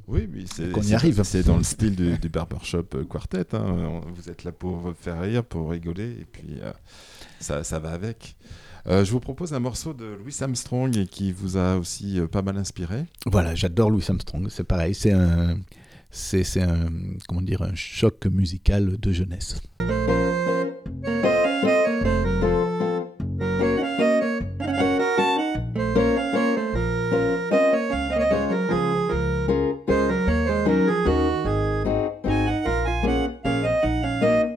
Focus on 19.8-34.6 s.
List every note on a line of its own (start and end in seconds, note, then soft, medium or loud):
19.80 20.19 A#1 medium
19.89 20.06 A3 medium
19.89 20.06 C5 medium
20.07 20.63 F3 medium
20.07 20.28 C#4 medium
20.07 20.28 F4 medium
20.07 20.28 A#4 medium
20.07 20.62 C5 medium
20.07 20.28 C5 medium
20.46 20.66 C#4 medium
20.46 20.67 F4 soft
20.46 20.67 A#4 medium
20.46 20.67 C5 medium
20.86 21.36 F1 medium
21.04 21.23 A#3 medium
21.04 21.24 C#5 medium
21.23 21.42 C4 medium
21.23 21.44 C4 medium
21.23 21.44 F4 medium
21.23 21.44 A4 medium
21.23 21.44 C5 medium
21.23 21.44 D#5 medium
21.44 21.62 C#4 medium
21.44 21.63 F5 loud
21.62 21.83 C4 soft
21.62 21.82 C4 loud
21.62 21.83 F4 soft
21.62 21.83 A4 medium
21.62 21.83 C5 medium
21.67 21.85 D#5 loud
21.84 22.02 A#3 medium
21.84 22.03 C#5 medium
22.01 22.52 F1 medium
22.01 22.22 A3 medium
22.01 22.24 C5 medium
22.24 22.41 F#3 medium
22.24 22.42 A#4 medium
22.41 22.99 F3 medium
22.41 22.61 C4 medium
22.41 22.62 F4 medium
22.41 22.98 A4 medium
22.41 22.62 A4 medium
22.41 22.62 C5 medium
22.80 23.01 C4 medium
22.80 23.01 F4 soft
22.80 23.01 A4 soft
22.80 23.01 C5 medium
23.20 23.72 F#1 medium
23.40 23.59 F#3 medium
23.40 23.60 A#4 medium
23.59 23.75 A#3 medium
23.59 23.80 C#4 medium
23.59 23.81 F#4 medium
23.59 23.81 A#4 medium
23.59 23.82 C#5 medium
23.59 23.77 C#5 medium
23.77 23.81 D#4 medium
23.77 23.82 F#5 medium
23.82 23.99 C#4 medium
23.82 24.01 F5 medium
23.98 24.18 A#3 medium
23.98 24.19 C#4 medium
23.98 24.20 F#4 soft
23.98 24.20 A#4 soft
23.98 24.20 C#5 medium
23.98 24.19 D#5 loud
24.21 24.39 A#3 medium
24.21 24.38 C#5 medium
24.41 24.91 F#1 medium
24.60 24.64 C#4 medium
24.60 24.67 D#4 medium
24.60 24.65 F5 medium
24.67 24.76 C#4 medium
24.67 24.71 F#5 medium
24.73 24.81 F5 loud
24.78 24.97 C#4 medium
24.78 24.99 C#4 medium
24.78 24.99 F#4 medium
24.78 25.00 A#4 medium
24.78 25.00 C#5 medium
24.78 24.97 F#5 loud
24.99 25.16 F#4 medium
24.99 25.18 A#4 loud
25.18 25.38 C#4 medium
25.18 25.36 F#4 loud
25.18 25.38 F#4 medium
25.18 25.38 A#4 medium
25.18 25.38 C#5 medium
25.18 25.37 A5 loud
25.36 25.55 D#4 medium
25.36 25.55 F#5 medium
25.55 26.06 A#1 medium
25.76 25.93 A3 medium
25.76 25.97 C5 medium
25.95 26.14 A#3 medium
25.95 26.16 C#4 medium
25.95 26.15 F4 soft
25.95 26.16 A#4 medium
25.95 26.16 C5 medium
25.95 26.17 C#5 medium
26.16 26.34 C#4 medium
26.16 26.35 F5 medium
26.32 26.54 A#3 medium
26.32 26.54 C#4 medium
26.32 26.54 F4 soft
26.32 26.54 A#4 medium
26.32 26.54 C5 medium
26.32 26.55 C#5 loud
26.56 26.73 A3 medium
26.56 26.75 C5 medium
26.73 27.24 A#1 medium
26.73 27.50 F3 medium
26.73 27.49 A#4 medium
27.11 27.32 C#4 medium
27.11 27.33 F4 medium
27.11 27.33 A#4 medium
27.11 27.33 C5 medium
27.51 27.71 C4 medium
27.51 27.73 C#4 medium
27.51 27.73 F4 soft
27.51 27.73 A#4 medium
27.51 27.73 C5 medium
27.51 27.74 D#5 loud
27.73 27.91 A#3 medium
27.73 27.93 C#5 medium
27.90 28.44 C#2 medium
27.90 28.10 C#4 medium
27.90 28.13 F5 medium
28.10 28.16 C4 medium
28.10 28.17 D#5 medium
28.16 28.21 A#3 medium
28.16 28.23 C#5 medium
28.16 28.31 D#5 medium
28.22 28.31 C4 medium
28.30 28.51 G#3 medium
28.30 28.53 C#4 medium
28.30 28.53 F4 medium
28.30 28.54 G#4 soft
28.30 28.53 C5 medium
28.30 28.53 C#5 medium
28.50 28.68 F#3 medium
28.50 28.72 A#4 medium
28.69 28.97 C#2 medium
28.69 29.07 F3 medium
28.69 28.92 C#4 soft
28.69 28.92 F4 soft
28.69 29.12 G#4 medium
28.69 28.92 G#4 soft
28.69 28.92 C5 medium
29.09 29.62 C#2 medium
29.09 29.46 F3 medium
29.09 29.46 A#4 medium
29.48 29.69 C#4 medium
29.48 29.70 F4 medium
29.48 29.70 G#4 medium
29.48 29.69 A#4 medium
29.87 30.14 C#2 medium
29.87 30.08 G#3 medium
29.87 30.09 C#4 medium
29.87 30.08 F4 medium
29.87 30.09 G#4 medium
29.87 30.09 A#4 medium
29.87 30.10 C5 loud
30.09 30.27 F#3 medium
30.09 30.28 A#4 medium
30.27 30.78 D#2 medium
30.27 30.47 A#3 medium
30.27 30.48 C#5 loud
30.46 30.66 G#3 medium
30.46 30.67 C5 medium
30.65 30.87 F#3 medium
30.65 30.87 C#4 medium
30.65 30.86 D#4 medium
30.65 30.87 F#4 medium
30.65 30.87 A#4 medium
30.65 30.89 A#4 medium
30.87 31.06 F3 medium
30.87 31.07 G#4 medium
31.05 31.32 D#2 medium
31.05 31.43 D#3 medium
31.05 31.26 C#4 medium
31.05 31.26 D#4 medium
31.05 31.47 F#4 loud
31.05 31.27 F#4 soft
31.05 31.27 A#4 medium
31.45 31.97 G#1 medium
31.45 31.82 D#3 medium
31.45 31.83 G#4 medium
31.84 32.06 C4 medium
31.84 32.06 D#4 medium
31.84 32.06 F#4 medium
31.84 32.06 G#4 medium
32.24 32.52 G#1 medium
32.24 32.45 C4 soft
32.24 32.46 D#4 soft
32.24 32.46 F#4 soft
32.24 32.46 G#4 medium
32.28 32.46 D#4 medium
32.28 32.49 G#5 medium
32.47 32.66 D#4 medium
32.47 32.66 F#5 medium
32.65 33.18 A#1 medium
32.65 32.85 F4 medium
32.65 32.86 A#4 loud
32.85 33.05 F4 medium
32.85 33.05 G#5 medium
33.03 33.24 A#3 medium
33.03 33.25 C#4 medium
33.03 33.25 F4 medium
33.03 33.25 G#4 medium
33.07 33.25 C#4 medium
33.07 33.26 F#5 medium
33.44 33.70 A#1 medium
33.44 33.65 A#3 medium
33.44 33.65 C#4 soft
33.44 33.64 C#4 medium
33.44 33.65 F4 soft
33.44 33.65 G#4 medium
33.44 33.66 F5 medium
33.63 33.82 C4 medium
33.63 33.84 D#5 medium
33.82 34.35 A#1 medium
33.82 34.02 D#4 medium
33.82 34.04 F#5 medium
34.03 34.22 C#4 medium
34.03 34.23 F5 medium
34.21 34.43 A#3 medium
34.21 34.42 A#3 medium
34.21 34.43 C#4 medium
34.21 34.43 D#4 medium
34.21 34.43 F#4 medium
34.21 34.41 D#5 medium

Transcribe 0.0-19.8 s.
Oui, mais c'est Qu'on y arrive. C'est dans le style du, du barbershop euh, quartet. hein. Vous êtes là pour faire rire, pour rigoler, et puis euh, ça, ça va avec. Euh, je vous propose un morceau de Louis Armstrong qui vous a aussi pas mal inspiré. Voilà, j'adore Louis Armstrong. C'est pareil. C'est un. C'est un. Comment dire Un choc musical de jeunesse.